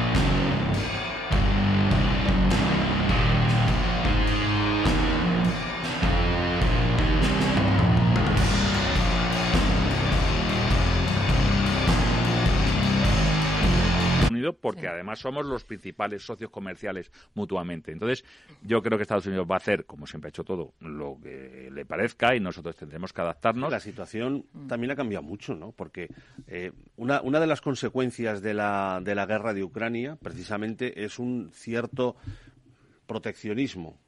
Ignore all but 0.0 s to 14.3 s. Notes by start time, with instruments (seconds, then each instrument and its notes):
Already playing: fingered electric bass A#1, distorted electric guitar A#2 F3 A#3
0.14 fingered electric bass F#1, distorted electric guitar F#2 C#3 F#3, kick, snare, crash
0.51 fingered electric bass C1, distorted electric guitar C2 G2
0.74 crash
1.31 fingered electric bass G1, distorted electric guitar G2 D3 G3, kick, crash
1.90 fingered electric bass C1, distorted electric guitar C2 G2 C3, kick, crash
2.28 fingered electric bass F#1, distorted electric guitar F#2 C#3 F#3, kick
2.49 fingered electric bass C1, distorted electric guitar C2 G2 C3, snare, crash
3.08 fingered electric bass D#1, distorted electric guitar D#2 A#2 D#3, kick, crash
3.48 snare
3.67 fingered electric bass A#1, distorted electric guitar A#2 F3 A#3, kick, crash
4.04 fingered electric bass G#2, distorted electric guitar G#3 D#4 G#4, kick
4.27 crash
4.84 fingered electric bass D#2, distorted electric guitar D#3 A#3 D#4, kick, snare, crash
5.22 fingered electric bass A#1, distorted electric guitar A#2 F3
5.44 crash
5.83 snare
6.02 fingered electric bass F2, distorted electric guitar F3 C4 F4, kick, crash
6.61 fingered electric bass A#1, distorted electric guitar A#2 F3 A#3, kick, crash
6.98 fingered electric bass D#2, distorted electric guitar D#3 A#3 D#4, kick
7.20 fingered electric bass C2, distorted electric guitar C3 G3 C4, snare
7.40 snare
7.57 high tom
7.68 high tom
7.77 fingered electric bass A#1, distorted electric guitar A#2 F3 A#3, mid tom
7.97 mid tom
8.14 fingered electric bass G#1, distorted electric guitar G#2 D#3 G#3, floor tom
8.27 floor tom
8.36 fingered electric bass C1, distorted electric guitar C2 G2 C3, kick, crash
8.74 crash
8.94 fingered electric bass A#1, distorted electric guitar A#2 F3 A#3, kick, crash
9.32 crash
9.54 fingered electric bass C1, distorted electric guitar C2 G2 C3, kick, snare, crash
9.91 crash
10.12 fingered electric bass D#1, distorted electric guitar D#2 A#2 D#3, kick, crash
10.49 crash
10.70 fingered electric bass F1, distorted electric guitar F2 C3 F3, kick, crash
11.07 fingered electric bass C1, distorted electric guitar C2 G2, crash
11.28 fingered electric bass C1, distorted electric guitar C2 G2 C3, kick, crash
11.66 crash
11.87 fingered electric bass A#1, distorted electric guitar A#2 F3 A#3, kick, snare, crash
12.25 crash
12.46 fingered electric bass C1, distorted electric guitar C2 G2 C3, kick, crash
12.65 snare
12.83 crash
13.04 fingered electric bass G#1, distorted electric guitar G#2 D#3 G#3, kick, crash
13.42 crash
13.63 fingered electric bass F1, distorted electric guitar F2 C3 F3, kick, crash
14.00 crash
14.21 fingered electric bass G#1, distorted electric guitar G#2 D#3 G#3, kick, snare, crash